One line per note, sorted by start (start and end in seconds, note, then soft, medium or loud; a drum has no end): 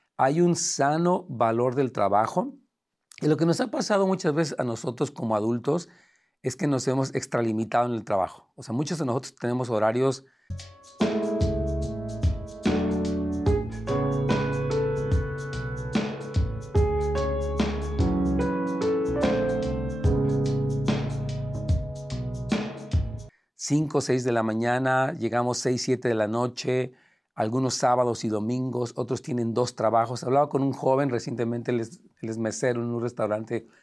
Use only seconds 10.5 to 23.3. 10.50 12.67 C#5 medium
10.58 closed hi-hat medium
10.58 shaker medium
10.58 shaker soft
10.84 shaker medium
10.87 shaker medium
10.99 11.59 G#3 medium
10.99 11.60 A3 medium
10.99 11.60 E4 medium
10.99 snare loud
10.99 shaker medium
11.03 shaker medium
11.23 shaker soft
11.25 shaker medium
11.40 11.84 C#2 medium
11.40 kick medium
11.40 closed hi-hat medium
11.40 shaker medium
11.67 shaker soft
11.82 12.19 A1 medium
11.82 shaker medium
12.09 shaker soft
12.09 shaker medium
12.22 kick medium
12.22 closed hi-hat medium
12.22 shaker medium
12.24 shaker medium
12.48 shaker soft
12.51 shaker soft
12.63 13.38 E1 medium
12.63 13.43 F#3 medium
12.63 13.43 A3 medium
12.63 13.44 D4 medium
12.63 snare loud
12.63 shaker medium
12.91 shaker soft
13.05 closed hi-hat medium
13.05 shaker soft
13.05 shaker medium
13.33 shaker medium
13.46 14.92 A1 loud
13.46 13.55 G#4 medium
13.46 kick loud
13.46 shaker medium
13.72 shaker soft
13.73 shaker soft
13.87 16.72 C#3 medium
13.87 16.72 B3 medium
13.87 16.72 G#4 soft
13.87 13.96 C#5 loud
13.87 closed hi-hat medium
13.87 shaker medium
13.87 shaker soft
14.12 shaker medium
14.29 14.38 B4 loud
14.29 snare loud
14.29 shaker medium
14.32 shaker medium
14.52 shaker soft
14.52 shaker medium
14.70 15.48 A4 medium
14.70 closed hi-hat medium
14.70 shaker medium
14.97 15.10 G#1 medium
14.97 shaker soft
15.12 kick loud
15.12 shaker medium
15.38 shaker soft
15.40 shaker medium
15.53 15.89 B1 medium
15.53 closed hi-hat medium
15.53 shaker medium
15.77 shaker soft
15.93 snare loud
15.93 shaker medium
16.21 shaker soft
16.34 16.59 A1 medium
16.34 kick medium
16.34 closed hi-hat medium
16.34 shaker soft
16.62 shaker soft
16.75 18.21 D2 loud
16.75 17.13 G#4 medium
16.75 kick loud
16.75 shaker medium
17.01 shaker soft
17.03 shaker soft
17.15 17.94 C#5 loud
17.15 closed hi-hat medium
17.15 shaker soft
17.18 shaker soft
17.42 shaker medium
17.58 snare loud
17.58 shaker medium
17.61 shaker medium
17.81 shaker soft
17.83 shaker medium
17.99 19.18 E3 medium
17.99 19.18 F#3 medium
17.99 19.19 C#4 medium
17.99 kick medium
17.99 closed hi-hat medium
17.99 shaker soft
18.26 18.38 C#2 medium
18.26 shaker soft
18.39 18.49 B4 medium
18.39 shaker medium
18.67 shaker soft
18.81 19.18 A4 medium
18.81 closed hi-hat medium
18.81 shaker soft
19.06 19.21 B1 medium
19.06 shaker medium
19.16 19.22 D5 medium
19.21 19.59 A#1 loud
19.21 20.00 D3 medium
19.21 20.01 A3 medium
19.21 20.01 C4 medium
19.21 19.86 C5 medium
19.21 snare loud
19.21 shaker medium
19.49 shaker soft
19.62 19.87 C2 medium
19.62 closed hi-hat medium
19.62 shaker soft
19.90 shaker soft
20.04 21.50 A1 loud
20.04 23.29 C#3 medium
20.04 23.29 G#3 soft
20.04 23.29 B3 medium
20.04 kick loud
20.04 shaker medium
20.29 shaker soft
20.31 shaker soft
20.45 closed hi-hat medium
20.45 shaker medium
20.45 shaker soft
20.70 shaker medium
20.86 snare loud
20.86 shaker medium
20.90 shaker medium
21.10 shaker soft
21.11 shaker medium
21.29 closed hi-hat medium
21.29 shaker medium
21.54 21.67 G#1 loud
21.54 shaker soft
21.69 kick medium
21.69 shaker medium
21.69 shaker soft
21.95 shaker soft
21.95 shaker medium
22.10 22.47 B1 medium
22.10 closed hi-hat medium
22.10 shaker medium
22.35 shaker soft
22.49 snare loud
22.49 shaker medium
22.77 shaker soft
22.79 shaker soft
22.92 23.16 A1 medium
22.92 kick medium
22.92 closed hi-hat medium
22.92 shaker medium
23.19 shaker soft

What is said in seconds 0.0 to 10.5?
hay un sano valor del trabajo. Y lo que nos ha pasado muchas veces a nosotros como adultos es que nos hemos extralimitado en el trabajo. O sea, muchos de nosotros tenemos horarios